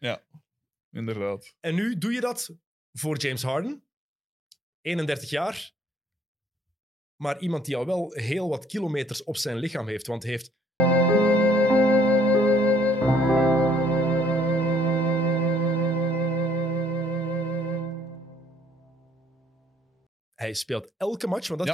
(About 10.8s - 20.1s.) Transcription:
Already playing: C3 F3 C4 G#4 C5
11.09 G#4
11.14 G#3
11.70 G#3 C4
12.35 G#4
13.01 C2 E3 C5
13.08 C3
13.15 C4
13.22 E4
13.29 G4
13.36 E5

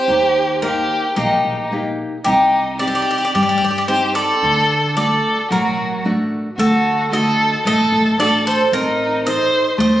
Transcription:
Already playing: G4 C5
0.08 D#2 D#3
0.62 A#3 D#4 G4 A#4
1.16 A#1 A#3 D#4 G4
1.44 A#1
1.72 A#3 D#4 G4
2.24 C2 C3 D#4 G4
2.79 C4 D#4 G4 D5
2.87 D5
2.95 D5
3.02 D5
3.11 D5
3.18 D5
3.25 D5
3.34 G2 G3 G4 D5
3.43 D5
3.49 D5
3.58 G2 D5
3.64 D5
3.70 D5
3.78 D5
3.88 C4 D#4 G4 C5
4.15 A4 D5
4.42 D2 D3
4.97 A3 D4 F#4 A4 D5
5.50 A1 F#3 F#4 A#4
5.77 A1
6.05 A3 D4 F#4
6.58 D2 A3 F#4 A4
7.11 D3 A3 F#4 A4 D#5
7.65 A1 A3 A4 D#5
7.92 A1
8.19 A3 D4 F#4 A4 D5
8.47 A4 C5
8.72 A1 C4 D#4 A#4
9.26 D#4 A4 C5 D#5
9.78 D#2 A3 C5 D#5

